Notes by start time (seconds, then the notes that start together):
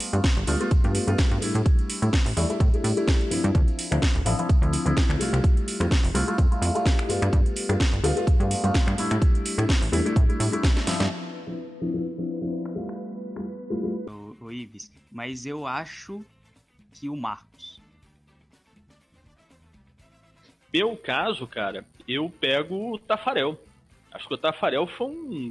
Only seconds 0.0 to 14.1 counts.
Already playing: A3 B3 F4
0.00 open hi-hat, tambourine
0.13 G2 G3 A3 B3 F4, closed hi-hat, tambourine
0.24 kick, snare, closed hi-hat
0.37 G1, closed hi-hat
0.47 D2 G3 A3 B3 F4, open hi-hat, tambourine
0.60 G3 A3 B3 F4, closed hi-hat, tambourine
0.71 G2, kick, closed hi-hat, tambourine
0.84 G2 G3 A3 B3 F4, closed hi-hat, tambourine
0.95 open hi-hat, tambourine
1.07 G2 G3 A3 B3 F4, closed hi-hat, tambourine
1.18 kick, snare, closed hi-hat, tambourine
1.31 G2, closed hi-hat, tambourine
1.42 A2 G3 A3 D4 E4, open hi-hat, tambourine
1.55 A2, closed hi-hat, tambourine
1.66 kick, closed hi-hat, tambourine
1.79 closed hi-hat, tambourine
1.90 open hi-hat, tambourine
2.02 A2 G3 A3 D4 E4, closed hi-hat, tambourine
2.13 kick, snare, closed hi-hat
2.26 A1, open hi-hat, tambourine
2.37 E2 G3 A3 D4 E4, open hi-hat, tambourine
2.49 G3 A3 D4 E4, closed hi-hat, tambourine
2.60 A2, kick, closed hi-hat, tambourine
2.73 G3 A3 D4 E4, closed hi-hat, tambourine
2.84 A2, open hi-hat, tambourine
2.97 G3 A3 D4 E4, closed hi-hat, tambourine
3.08 kick, snare, closed hi-hat
3.21 closed hi-hat, tambourine
3.31 G2 F3 C4 D4 E4, open hi-hat, tambourine
3.44 G2, closed hi-hat, tambourine
3.55 D2, kick, closed hi-hat, tambourine
3.67 closed hi-hat, tambourine
3.79 open hi-hat, tambourine
3.91 D2 F3 C4 D4 E4, finger snap, closed hi-hat, tambourine
4.02 kick, snare, closed hi-hat
4.15 D1, closed hi-hat, tambourine
4.26 A1 F3 C4 D4 E4, open hi-hat, tambourine
4.38 F3 C4 D4 E4, closed hi-hat, tambourine
4.49 D2, kick, closed hi-hat, tambourine
4.62 D2 F3 C4 D4 E4, closed hi-hat, tambourine
4.73 open hi-hat, tambourine
4.86 D2 F3 C4 D4 E4, closed hi-hat, tambourine
4.97 kick, snare, closed hi-hat
5.09 D2, finger snap, closed hi-hat, tambourine
5.19 C2 G3 A3 E4 F4, open hi-hat, tambourine
5.33 C2, finger snap, closed hi-hat, tambourine
5.44 kick, closed hi-hat, tambourine
5.57 closed hi-hat, tambourine
5.68 open hi-hat, tambourine
5.80 F2 G3 A3 E4 F4, finger snap, closed hi-hat, tambourine
5.91 kick, snare, closed hi-hat
6.04 F1, open hi-hat
6.14 C2 G3 A3 E4 F4, open hi-hat, tambourine
6.27 G3 A3 E4 F4, closed hi-hat, tambourine
6.38 F2, kick, closed hi-hat, tambourine
6.51 G3 A3 E4 F4, closed hi-hat, tambourine
6.62 F2, open hi-hat, tambourine
6.75 G3 A3 E4 F4, closed hi-hat, tambourine
6.86 kick, snare, closed hi-hat
6.99 finger snap, closed hi-hat
7.09 G2 G3 A3 B3 F4, open hi-hat, tambourine
7.22 G2, finger snap, closed hi-hat, tambourine
7.33 G2, kick, closed hi-hat, tambourine
7.45 closed hi-hat, tambourine
7.56 open hi-hat, tambourine
7.69 G2 G3 A3 B3 F4, finger snap, closed hi-hat, tambourine
7.80 kick, snare, closed hi-hat
7.93 G1, closed hi-hat, tambourine
8.03 D2 G3 A3 B3 F4, open hi-hat, tambourine
8.16 G3 A3 B3 F4, closed hi-hat, tambourine
8.27 G2, kick, closed hi-hat, tambourine
8.40 G2 G3 A3 B3 F4, closed hi-hat, tambourine
8.51 open hi-hat, tambourine
8.64 G2 G3 A3 B3 F4, closed hi-hat, tambourine
8.74 kick, snare, closed hi-hat
8.87 G2, finger snap, closed hi-hat
8.98 G3 A3 D4 E4, open hi-hat, tambourine
9.11 A2, finger snap, closed hi-hat, tambourine
9.22 kick, closed hi-hat, tambourine
9.35 closed hi-hat, tambourine
9.45 open hi-hat, tambourine
9.58 A2 G3 A3 D4 E4, finger snap, closed hi-hat, tambourine
9.69 kick, snare, closed hi-hat
9.82 A1, open hi-hat
9.92 E2 G3 A3 D4 E4, open hi-hat, tambourine
10.05 G3 A3 D4 E4, closed hi-hat, tambourine
10.16 A2, kick, closed hi-hat, tambourine
10.29 G3 A3 D4 E4, closed hi-hat, tambourine
10.40 A2, open hi-hat, tambourine
10.52 G3 A3 D4 E4, closed hi-hat, tambourine
10.63 kick, snare, closed hi-hat
10.76 snare, closed hi-hat, tambourine
10.87 G2 F3 C4 D4 E4, snare, open hi-hat, tambourine
11.00 G2, snare, closed hi-hat
11.11 B4 B5
11.47 F3 C4 D4 E4
11.81 F3 C4 D4 E4
11.94 F3 C4 D4 E4
12.18 F3 C4 D4 E4
12.41 F3 C4 D4 E4
12.66 finger snap
12.75 G3 A3 E4 F4
12.89 finger snap
13.36 G3 A3 E4 F4, finger snap
13.70 G3 A3 E4 F4
13.83 G3 A3 E4 F4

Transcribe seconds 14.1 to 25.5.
o, o Ives. Mas eu acho que o Marcos. Meu caso, cara, eu pego o Tafarel. Acho que o Tafarel foi um